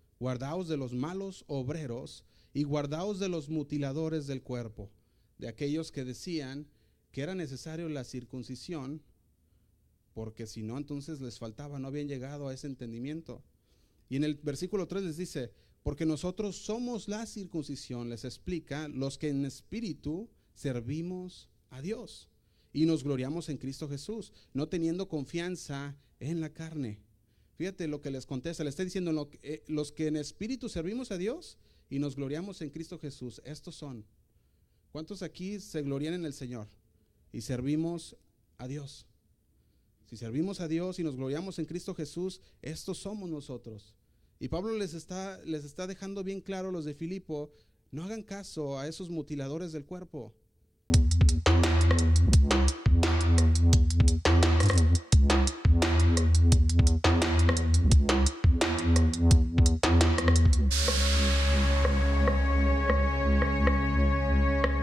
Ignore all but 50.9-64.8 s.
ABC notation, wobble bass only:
X:1
M:4/4
L:1/16
Q:"Swing 16ths" 1/4=172
K:C#m
V:1 name="Wobble bass" clef=bass
E,,4- E,, z E,,8- E,, C,, | C,,4 z2 E,,8- E,,2- | E,,4- E,, z E,,4 G,, E,,3 z2 | C,,4 z2 E,,8- E,,2- |
E,,4- E,, z E,,8- E,, C,, | C,,4 z2 E,,8- E,,2- | E,,4- E,, z E,,8 C,,2 | C,,16- |
C,,16- | C,,16 |]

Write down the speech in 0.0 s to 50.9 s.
guardaos de los malos obreros y guardaos de los mutiladores del cuerpo, de aquellos que decían que era necesario la circuncisión, porque si no, entonces les faltaba, no habían llegado a ese entendimiento. Y en el versículo 3 les dice, porque nosotros somos la circuncisión, les explica, los que en espíritu servimos a Dios y nos gloriamos en Cristo Jesús, no teniendo confianza en la carne. Fíjate lo que les contesta, le está diciendo eh, los que en espíritu servimos a Dios y nos gloriamos en Cristo Jesús, estos son. ¿Cuántos aquí se glorían en el Señor y servimos a Dios? Si servimos a Dios y nos gloriamos en Cristo Jesús, estos somos nosotros. Y Pablo les está, les está dejando bien claro los de Filipo, no hagan caso a esos mutiladores del cuerpo.